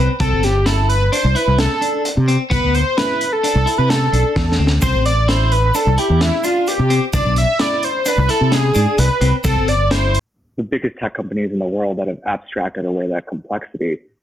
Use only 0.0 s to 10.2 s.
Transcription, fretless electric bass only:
0, 0, Header, 1, 2, 480
1, 0, Start_track
1, 0, Key_signature, 0, "major"
1, 0, Tempo, 462250
1, 208, Time_signature, 5, 2, 24, 8
1, 10586, End_track
2, 0, Start_track
2, 0, Title_t, "Fretless electric bass"
2, 0, Program_c, 0, 35
2, 208, Note_on_c, 0, 36, 95
2, 307, Note_off_c, 0, 36, 0
2, 334, Note_on_c, 0, 31, 77
2, 1121, Note_off_c, 0, 31, 0
2, 1288, Note_on_c, 0, 36, 84
2, 1387, Note_off_c, 0, 36, 0
2, 1528, Note_on_c, 0, 36, 79
2, 1725, Note_off_c, 0, 36, 0
2, 2251, Note_on_c, 0, 48, 77
2, 2447, Note_off_c, 0, 48, 0
2, 2610, Note_on_c, 0, 36, 93
2, 2707, Note_off_c, 0, 36, 0
2, 2727, Note_on_c, 0, 38, 68
2, 2925, Note_off_c, 0, 38, 0
2, 3686, Note_on_c, 0, 36, 83
2, 3785, Note_off_c, 0, 36, 0
2, 3926, Note_on_c, 0, 48, 75
2, 4222, Note_off_c, 0, 48, 0
2, 4284, Note_on_c, 0, 35, 70
2, 4383, Note_off_c, 0, 35, 0
2, 4529, Note_on_c, 0, 40, 69
2, 4744, Note_off_c, 0, 40, 0
2, 4766, Note_on_c, 0, 38, 77
2, 4982, Note_off_c, 0, 38, 0
2, 5008, Note_on_c, 0, 36, 96
2, 5105, Note_off_c, 0, 36, 0
2, 5129, Note_on_c, 0, 33, 77
2, 5917, Note_off_c, 0, 33, 0
2, 6088, Note_on_c, 0, 36, 75
2, 6186, Note_off_c, 0, 36, 0
2, 6328, Note_on_c, 0, 40, 81
2, 6525, Note_off_c, 0, 40, 0
2, 7051, Note_on_c, 0, 48, 75
2, 7246, Note_off_c, 0, 48, 0
2, 7408, Note_on_c, 0, 36, 89
2, 7506, Note_off_c, 0, 36, 0
2, 7526, Note_on_c, 0, 35, 80
2, 7724, Note_off_c, 0, 35, 0
2, 8487, Note_on_c, 0, 36, 85
2, 8586, Note_off_c, 0, 36, 0
2, 8730, Note_on_c, 0, 48, 73
2, 9025, Note_off_c, 0, 48, 0
2, 9088, Note_on_c, 0, 44, 77
2, 9187, Note_off_c, 0, 44, 0
2, 9325, Note_on_c, 0, 36, 89
2, 9425, Note_off_c, 0, 36, 0
2, 9560, Note_on_c, 0, 36, 98
2, 9663, Note_off_c, 0, 36, 0
2, 9809, Note_on_c, 0, 36, 95
2, 9908, Note_off_c, 0, 36, 0
2, 9924, Note_on_c, 0, 31, 68
2, 10586, Note_off_c, 0, 31, 0
2, 10586, End_track
0, 0, End_of_file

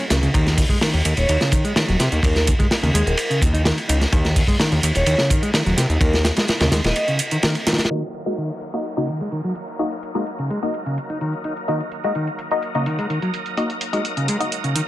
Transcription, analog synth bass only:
0, 0, Header, 1, 2, 480
1, 0, Start_track
1, 0, Key_signature, -6, "minor"
1, 0, Tempo, 472441
1, 351, Time_signature, 4, 2, 24, 8
1, 15116, End_track
2, 0, Start_track
2, 0, Title_t, "Analog synth bass"
2, 0, Program_c, 0, 38
2, 111, Note_on_c, 0, 37, 89
2, 283, Note_off_c, 0, 37, 0
2, 349, Note_on_c, 0, 39, 105
2, 655, Note_off_c, 0, 39, 0
2, 956, Note_on_c, 0, 39, 85
2, 1037, Note_off_c, 0, 39, 0
2, 1070, Note_on_c, 0, 39, 95
2, 1158, Note_off_c, 0, 39, 0
2, 1193, Note_on_c, 0, 27, 92
2, 1276, Note_off_c, 0, 27, 0
2, 1311, Note_on_c, 0, 39, 100
2, 1398, Note_off_c, 0, 39, 0
2, 1916, Note_on_c, 0, 27, 81
2, 1998, Note_off_c, 0, 27, 0
2, 2031, Note_on_c, 0, 48, 104
2, 2118, Note_off_c, 0, 48, 0
2, 2156, Note_on_c, 0, 39, 95
2, 2238, Note_off_c, 0, 39, 0
2, 2265, Note_on_c, 0, 39, 100
2, 2574, Note_off_c, 0, 39, 0
2, 2875, Note_on_c, 0, 39, 89
2, 2957, Note_off_c, 0, 39, 0
2, 2992, Note_on_c, 0, 39, 90
2, 3078, Note_off_c, 0, 39, 0
2, 3114, Note_on_c, 0, 27, 93
2, 3197, Note_off_c, 0, 27, 0
2, 3473, Note_on_c, 0, 39, 86
2, 3777, Note_off_c, 0, 39, 0
2, 3954, Note_on_c, 0, 37, 90
2, 4124, Note_off_c, 0, 37, 0
2, 4194, Note_on_c, 0, 39, 99
2, 4498, Note_off_c, 0, 39, 0
2, 4796, Note_on_c, 0, 39, 92
2, 4878, Note_off_c, 0, 39, 0
2, 4908, Note_on_c, 0, 39, 87
2, 4996, Note_off_c, 0, 39, 0
2, 5035, Note_on_c, 0, 27, 92
2, 5117, Note_off_c, 0, 27, 0
2, 5147, Note_on_c, 0, 39, 103
2, 5236, Note_off_c, 0, 39, 0
2, 5751, Note_on_c, 0, 27, 82
2, 5835, Note_off_c, 0, 27, 0
2, 5866, Note_on_c, 0, 48, 108
2, 5955, Note_off_c, 0, 48, 0
2, 5989, Note_on_c, 0, 39, 99
2, 6074, Note_off_c, 0, 39, 0
2, 6103, Note_on_c, 0, 39, 103
2, 6412, Note_off_c, 0, 39, 0
2, 6711, Note_on_c, 0, 39, 88
2, 6795, Note_off_c, 0, 39, 0
2, 6827, Note_on_c, 0, 39, 92
2, 6916, Note_off_c, 0, 39, 0
2, 6951, Note_on_c, 0, 27, 99
2, 7035, Note_off_c, 0, 27, 0
2, 15116, End_track
0, 0, End_of_file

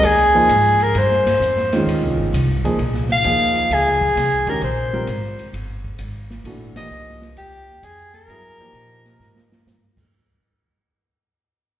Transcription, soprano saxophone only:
0, 0, Header, 1, 2, 480
1, 0, Start_track
1, 0, Tempo, 458716
1, 998, Time_signature, 4, 2, 24, 8
1, 12346, End_track
2, 0, Start_track
2, 0, Title_t, "Soprano saxophone"
2, 0, Program_c, 0, 64
2, 50, Note_on_c, 0, 68, 95
2, 862, Note_on_c, 0, 70, 80
2, 877, Note_off_c, 0, 68, 0
2, 1024, Note_on_c, 0, 72, 79
2, 1040, Note_off_c, 0, 70, 0
2, 1971, Note_off_c, 0, 72, 0
2, 3265, Note_on_c, 0, 77, 115
2, 3907, Note_on_c, 0, 68, 92
2, 3922, Note_off_c, 0, 77, 0
2, 4698, Note_on_c, 0, 70, 77
2, 4714, Note_off_c, 0, 68, 0
2, 4848, Note_off_c, 0, 70, 0
2, 4854, Note_on_c, 0, 72, 89
2, 5765, Note_off_c, 0, 72, 0
2, 7085, Note_on_c, 0, 75, 97
2, 7529, Note_off_c, 0, 75, 0
2, 7717, Note_on_c, 0, 67, 99
2, 8207, Note_on_c, 0, 68, 90
2, 8222, Note_off_c, 0, 67, 0
2, 8513, Note_off_c, 0, 68, 0
2, 8519, Note_on_c, 0, 70, 113
2, 10075, Note_off_c, 0, 70, 0
2, 12346, End_track
0, 0, End_of_file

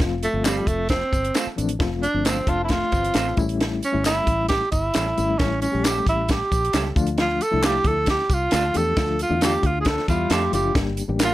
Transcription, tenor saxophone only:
0, 0, Header, 1, 2, 480
1, 0, Start_track
1, 0, Key_signature, -1, "major"
1, 0, Tempo, 448096
1, 2, Time_signature, 4, 2, 24, 8
1, 12141, End_track
2, 0, Start_track
2, 0, Title_t, "Tenor saxophone"
2, 0, Program_c, 0, 66
2, 253, Note_on_c, 0, 57, 81
2, 480, Note_on_c, 0, 55, 82
2, 496, Note_off_c, 0, 57, 0
2, 724, Note_on_c, 0, 57, 87
2, 740, Note_off_c, 0, 55, 0
2, 954, Note_off_c, 0, 57, 0
2, 961, Note_on_c, 0, 60, 94
2, 1644, Note_off_c, 0, 60, 0
2, 2172, Note_on_c, 0, 62, 90
2, 2416, Note_on_c, 0, 60, 85
2, 2432, Note_off_c, 0, 62, 0
2, 2666, Note_on_c, 0, 65, 95
2, 2682, Note_off_c, 0, 60, 0
2, 2823, Note_off_c, 0, 65, 0
2, 2830, Note_on_c, 0, 64, 65
2, 2909, Note_on_c, 0, 65, 98
2, 2925, Note_off_c, 0, 64, 0
2, 3624, Note_off_c, 0, 65, 0
2, 4115, Note_on_c, 0, 61, 84
2, 4330, Note_off_c, 0, 61, 0
2, 4348, Note_on_c, 0, 64, 100
2, 4790, Note_off_c, 0, 64, 0
2, 4804, Note_on_c, 0, 67, 102
2, 5034, Note_off_c, 0, 67, 0
2, 5051, Note_on_c, 0, 64, 94
2, 5767, Note_on_c, 0, 61, 88
2, 5783, Note_off_c, 0, 64, 0
2, 6008, Note_off_c, 0, 61, 0
2, 6015, Note_on_c, 0, 61, 87
2, 6265, Note_on_c, 0, 67, 100
2, 6281, Note_off_c, 0, 61, 0
2, 6502, Note_off_c, 0, 67, 0
2, 6519, Note_on_c, 0, 64, 87
2, 6759, Note_on_c, 0, 67, 83
2, 6775, Note_off_c, 0, 64, 0
2, 7468, Note_off_c, 0, 67, 0
2, 7715, Note_on_c, 0, 65, 91
2, 7950, Note_on_c, 0, 69, 96
2, 7967, Note_off_c, 0, 65, 0
2, 8196, Note_on_c, 0, 67, 99
2, 8212, Note_off_c, 0, 69, 0
2, 8434, Note_on_c, 0, 69, 97
2, 8450, Note_off_c, 0, 67, 0
2, 8664, Note_off_c, 0, 69, 0
2, 8677, Note_on_c, 0, 67, 89
2, 8927, Note_on_c, 0, 65, 91
2, 8943, Note_off_c, 0, 67, 0
2, 9396, Note_on_c, 0, 69, 103
2, 9412, Note_off_c, 0, 65, 0
2, 9863, Note_off_c, 0, 69, 0
2, 9880, Note_on_c, 0, 65, 81
2, 10089, Note_off_c, 0, 65, 0
2, 10115, Note_on_c, 0, 67, 88
2, 10347, Note_on_c, 0, 65, 80
2, 10364, Note_off_c, 0, 67, 0
2, 10499, Note_off_c, 0, 65, 0
2, 10505, Note_on_c, 0, 68, 74
2, 10581, Note_on_c, 0, 69, 92
2, 10597, Note_off_c, 0, 68, 0
2, 10801, Note_off_c, 0, 69, 0
2, 10807, Note_on_c, 0, 65, 81
2, 11061, Note_on_c, 0, 67, 94
2, 11077, Note_off_c, 0, 65, 0
2, 11283, Note_off_c, 0, 67, 0
2, 11289, Note_on_c, 0, 67, 79
2, 11510, Note_off_c, 0, 67, 0
2, 12043, Note_on_c, 0, 65, 85
2, 12141, Note_off_c, 0, 65, 0
2, 12141, End_track
0, 0, End_of_file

